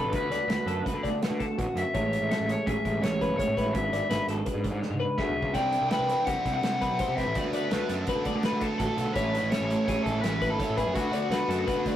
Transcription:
Already playing: C3 E3 G3 C4 D4 A4 B4
0.04 A1
0.13 D2 B3 F#4 B4, kick, closed hi-hat
0.31 D2 F#4 D5, snare, closed hi-hat
0.48 D2 F#4 B4, snare, closed hi-hat
0.66 F#2 D3 B3 A4, closed hi-hat
0.85 F#4 B4, kick, snare, closed hi-hat
0.94 D3
1.03 A2 B3 D5, kick, snare, closed hi-hat
1.11 D3
1.22 F#4 B4, snare, closed hi-hat
1.30 D3
1.40 A4, kick, snare, closed hi-hat
1.57 A1 D2 B3 F#4, kick, closed hi-hat
1.76 F#2 F#4 E5, closed hi-hat
1.93 A1 A2 G#3 C#4 E4 C#5, kick, closed hi-hat
2.13 E4, closed hi-hat
2.21 A1
2.31 C#4 A4, snare, closed hi-hat
2.40 A1
2.48 E3 G#3 C#5, snare, closed hi-hat
2.67 A1 C#4 G#4 E5, kick, closed hi-hat
2.84 A1 E2 G#3, kick, closed hi-hat
3.01 A1 C#4 C#5, snare, closed hi-hat
3.21 B4, kick, snare, closed hi-hat
3.29 G#1
3.38 A2 G#3 C#4 E4 C#5, kick, snare, closed hi-hat
3.47 A2
3.57 E4 B4, kick, snare, closed hi-hat
3.65 A1
3.72 G#1 G#2 B3 D4 F#4 E5, kick, closed hi-hat
3.91 G#1 F#4 D5, snare, closed hi-hat
4.08 G#1 D4 B4, snare, closed hi-hat
4.27 G#1 G#3 B3 A4, snare, closed hi-hat
4.45 D4 B4, kick, closed hi-hat
4.54 G#2
4.63 G#2 B3 D5, kick, closed hi-hat
4.71 G#2
4.81 D4 C#5, snare
4.90 G#2, high tom
5.00 B4
5.17 D2 G#2 B3 D4 F#4 G#4 E5, kick, snare
5.29 floor tom
5.36 C#2 F#4
5.42 kick
5.53 C2 C3 G3 C4 D4 E4 D5 G5, kick, closed hi-hat
5.72 D4, closed hi-hat
5.81 C2
5.89 C3 G3 C4 E4 B4 G5, snare, closed hi-hat
5.99 C2
6.08 E3 G3 C4 E4, snare, closed hi-hat
6.26 C2 C3 G3 C4 G4 F#5, kick, closed hi-hat
6.30 E4
6.44 C2 C3, kick, snare, closed hi-hat
6.54 F#5
6.63 C2 C3 G3 C4 E4, snare, closed hi-hat
6.81 G3 C4 E4 B4, kick, closed hi-hat
6.90 B1
6.99 B2 C3 G3 C4 E4 C5, kick, closed hi-hat
7.08 C3
7.16 C3 B4 E5, kick, snare, closed hi-hat
7.26 A1
7.35 D2 D3 F#3 A3 B3 D4 F#4 D5, kick, closed hi-hat
7.53 D2 F#4 B4 D5, closed hi-hat
7.71 D2 D3 F#3 A3 D4 F#4 B4, snare, closed hi-hat
7.88 F#2 D3 A3 B3 D4 A4, snare, closed hi-hat
7.92 F#3
8.06 D3 F#3 A3 D4 F#4 B4, kick, closed hi-hat
8.16 D3
8.25 A2 B3 D5, kick, closed hi-hat
8.36 D3
8.41 D3 F#3 A3 D4 F#4 B4, snare, closed hi-hat
8.52 D3
8.60 F#3 A3 D4 A4, kick, closed hi-hat
8.78 A1 D2 D3 F#3 A3 B3 D4 F#4 A4, kick, snare, closed hi-hat
8.97 B1 F#4, closed hi-hat
9.13 A1 A2 E3 A3 C#4 E4 B4 C#5, kick, closed hi-hat
9.32 D4, snare, closed hi-hat
9.42 A1 E4
9.51 E3 A3 C#4 E4 A4 C#5, snare, closed hi-hat
9.60 A1
9.68 E3 A3 C#4 E4, closed hi-hat
9.86 A1 A2 E3 A3 C#4 E4 G#4 C#5, kick, closed hi-hat
10.03 A1 E2 A3 A4, kick, closed hi-hat
10.20 E3 A3 C#4 B4, closed hi-hat
10.24 A1 C#4 E4, snare
10.40 A3 C#4 E4 B4, kick, closed hi-hat
10.50 G#1 A4
10.57 A2 E3 A3 C#4 E4 C#5, kick, snare, closed hi-hat
10.69 A2
10.76 E4 G#4 B4, kick, closed hi-hat
10.87 F#2
10.93 D2 D3 A3 B3 D4 F#4, kick, closed hi-hat
11.12 D2 B3 D5, closed hi-hat
11.30 D2 D3 A3 B3 D4 F#4 B4, snare, closed hi-hat
11.48 F#2 D3 A3 B3 D4 F#4 A4, closed hi-hat
11.65 D3 A3 B3 D4 F#4 B4, kick, snare, closed hi-hat
11.76 D3
11.85 A2 B3 D5, kick, closed hi-hat

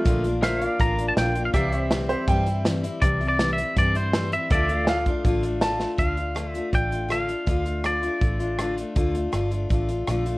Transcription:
Already playing: A3 F4
0.05 A#1 A#2 D3 A#3 D4 F4, kick, closed hi-hat
0.24 A#3 D4 F4, closed hi-hat
0.42 D3 A#3 D4 F4 A#4 C5 E5 F5, snare, closed hi-hat
0.61 A#3 D4 F4 F5, closed hi-hat
0.68 D5
0.79 A1 A#2 D3 A#3 D4 F4 A#5, kick, closed hi-hat
0.98 A#3 D4 F4, closed hi-hat
1.08 A5
1.16 A#1 D3 A#3 D4 F4 G5, snare, closed hi-hat
1.35 A#3 D4 F4, closed hi-hat
1.45 F5
1.53 C2 C3 E3 G3 C4 E4 G4 D5 E5 F5, kick, closed hi-hat
1.72 G3 C4 E4, closed hi-hat
1.77 C5 E5
1.91 E3 G3 C4 E4, snare, closed hi-hat
2.09 G3 C4 E4 C5, closed hi-hat
2.28 G2 C3 E3 G3 C4 E4 G5, kick, closed hi-hat
2.46 G3 C4 E4, closed hi-hat
2.65 E3 G3 C4 E4, snare, closed hi-hat
2.84 G3 C4 E4, closed hi-hat
3.02 C2 C3 E3 G3 C4 E4 D5, kick, closed hi-hat
3.20 G3 C4 E4, closed hi-hat
3.29 D5
3.39 E3 G3 C4 E4, snare, closed hi-hat
3.53 E5
3.58 G3 C4 E4, closed hi-hat
3.76 G2 C3 E3 G3 C4 E4 D5, kick, closed hi-hat
3.95 G3 C4 E4 C5, closed hi-hat
4.13 E3 G3 C4 E4, snare, closed hi-hat
4.32 G3 C4 E4 E5, closed hi-hat
4.50 D2 D3 A3 D4 F4 A4 D5 E5, kick, closed hi-hat
4.69 A3 D4 F4, closed hi-hat
4.73 F5
4.85 D3 E5, snare, closed hi-hat
4.89 A3 D4 F4 F5
5.06 A3 D4 F4, kick, closed hi-hat
5.25 A1 D3 A3 D4 F4, kick, closed hi-hat
5.43 A3 D4 F4, closed hi-hat
5.61 D3 A3 D4 F4 A5, snare, closed hi-hat
5.79 A3 D4 F4, snare
5.98 D2 D3 A3 D4 F4 F5, kick, closed hi-hat
6.17 A3 D4 F4, closed hi-hat
6.35 D3 A3 D4 F4, cross-stick, closed hi-hat
6.48 E5
6.54 A3 D4 F4, closed hi-hat
6.72 A1 D3 A3 D4 F4 G5, kick, closed hi-hat
6.91 A3 D4 F4, closed hi-hat
7.09 D3 A3 D4 F4 F5, cross-stick, closed hi-hat
7.28 A3 D4 F4, closed hi-hat
7.46 D2 D3 A3 D4 F4, kick, closed hi-hat
7.65 A3 D4 F4, closed hi-hat
7.84 D3 A3 D4 F4 D5, cross-stick, closed hi-hat
8.02 A3 D4 F4, closed hi-hat
8.21 A1 D3 A3 D4 F4, kick, closed hi-hat
8.39 A3 D4 F4, closed hi-hat
8.58 D3 A3 D4 F4, cross-stick, closed hi-hat
8.77 A3 D4 F4, closed hi-hat
8.95 D2 D3 A3 D4 F4, kick, closed hi-hat
9.15 A3 D4 F4, closed hi-hat
9.32 G1 D3 A3 D4 F4, cross-stick, closed hi-hat
9.51 A3 D4 F4, closed hi-hat
9.69 A1 D3 A3 D4 F4, kick, closed hi-hat
9.89 A3 D4 F4, closed hi-hat
10.07 A#1 D3 A3 D4 F4, cross-stick, closed hi-hat
10.25 A3 D4 F4, closed hi-hat

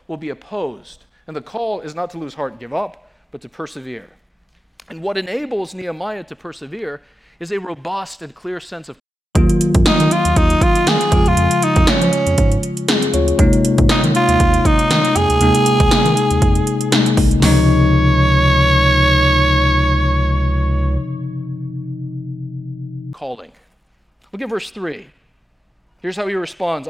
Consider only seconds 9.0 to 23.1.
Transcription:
9.35 D#2 D#3 F#3 A#3 F4, kick, closed hi-hat
9.49 closed hi-hat
9.61 closed hi-hat
9.74 F#2, kick, closed hi-hat
9.86 D#3 D#4, snare, closed hi-hat
10.00 D#3, closed hi-hat
10.11 F4, closed hi-hat
10.25 D#2, closed hi-hat
10.36 D#2 D#4, kick, closed hi-hat
10.50 closed hi-hat
10.61 F4, kick, closed hi-hat
10.75 closed hi-hat
10.87 D#3 G#4, snare, closed hi-hat
11.01 closed hi-hat
11.11 F2 C#3 F3 G#3 F4, kick, closed hi-hat
11.26 E2 F4, closed hi-hat
11.37 F2, closed hi-hat
11.51 closed hi-hat
11.62 D#4, closed hi-hat
11.76 F2, kick, closed hi-hat
11.87 F3 C#4, snare, closed hi-hat
12.01 F3, closed hi-hat
12.13 closed hi-hat
12.27 F2, closed hi-hat
12.38 G#2, kick, closed hi-hat
12.52 closed hi-hat
12.63 closed hi-hat
12.77 closed hi-hat
12.88 C4 G#4, snare, closed hi-hat
13.02 closed hi-hat
13.14 D2 F4 C#5, closed hi-hat
13.28 closed hi-hat
13.38 D#2 C3 G#3 A#3 D#4, kick, closed hi-hat
13.53 closed hi-hat
13.65 closed hi-hat
13.78 G#2, kick, closed hi-hat
13.89 D#3 D#4, snare, closed hi-hat
14.04 D#3, closed hi-hat
14.15 F4, closed hi-hat
14.28 D#2, closed hi-hat
14.40 D#2, kick, closed hi-hat
14.54 closed hi-hat
14.65 D#4, kick, closed hi-hat
14.79 closed hi-hat
14.90 D#3, snare, closed hi-hat
15.05 closed hi-hat
15.16 F2 G#4, closed hi-hat
15.30 D2, closed hi-hat
15.40 D#2 C3 G#3 A#3 D#4, closed hi-hat
15.55 closed hi-hat
15.66 closed hi-hat
15.80 D#2, kick, closed hi-hat
15.91 D#3, snare, closed hi-hat
16.05 D#3, closed hi-hat
16.17 closed hi-hat
16.31 D#2, closed hi-hat
16.42 F2, kick, closed hi-hat
16.55 closed hi-hat
16.67 closed hi-hat
16.81 closed hi-hat
16.91 C3 G#3 A#3 D#4, snare, closed hi-hat
17.06 closed hi-hat
17.17 C2, kick, open hi-hat
17.31 closed hi-hat
17.40 C#2 C3 C#3 F3 C#5, snare, open hi-hat
17.45 D#4

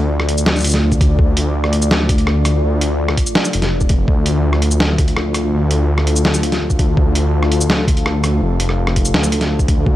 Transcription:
Already playing: D2 A3 F4 D5
0.20 cross-stick
0.29 closed hi-hat
0.38 shaker
0.46 snare
0.56 shaker
0.58 shaker
0.60 shaker
0.62 closed hi-hat, shaker
0.64 shaker
0.67 shaker
0.69 shaker
0.71 snare, closed hi-hat, shaker
0.83 D2
0.92 kick, shaker
1.01 kick, closed hi-hat
1.19 D2, kick
1.37 closed hi-hat
1.64 cross-stick
1.73 closed hi-hat
1.82 shaker
1.91 snare
2.09 kick, closed hi-hat
2.18 closed hi-hat
2.27 D2, cross-stick
2.45 cross-stick, closed hi-hat, shaker
2.64 D2
2.81 closed hi-hat
3.09 cross-stick
3.17 kick, closed hi-hat
3.26 shaker
3.35 snare
3.45 shaker
3.53 F1, closed hi-hat
3.62 snare, closed hi-hat
3.80 kick, shaker
3.89 kick, closed hi-hat
4.08 D2 A4, kick
4.26 closed hi-hat
4.53 cross-stick
4.62 closed hi-hat
4.71 shaker
4.80 snare
4.98 kick, closed hi-hat
5.08 closed hi-hat
5.16 D2, cross-stick
5.34 cross-stick, closed hi-hat, shaker
5.53 D2
5.71 closed hi-hat
5.98 cross-stick
6.07 closed hi-hat
6.16 shaker
6.25 snare
6.34 shaker
6.43 closed hi-hat
6.52 snare, closed hi-hat
6.62 D2
6.70 kick, shaker
6.79 kick, closed hi-hat
6.97 D2, kick
7.15 closed hi-hat
7.43 cross-stick
7.52 closed hi-hat
7.61 shaker
7.70 snare
7.88 kick, closed hi-hat
7.97 closed hi-hat
8.06 D2, cross-stick
8.24 cross-stick, closed hi-hat, shaker
8.42 F1
8.60 closed hi-hat
8.69 cross-stick
8.87 cross-stick
8.96 kick, closed hi-hat
9.05 shaker
9.14 D2, snare
9.23 shaker
9.32 closed hi-hat
9.41 snare, closed hi-hat
9.59 kick, shaker
9.68 kick, closed hi-hat
9.86 D2, kick

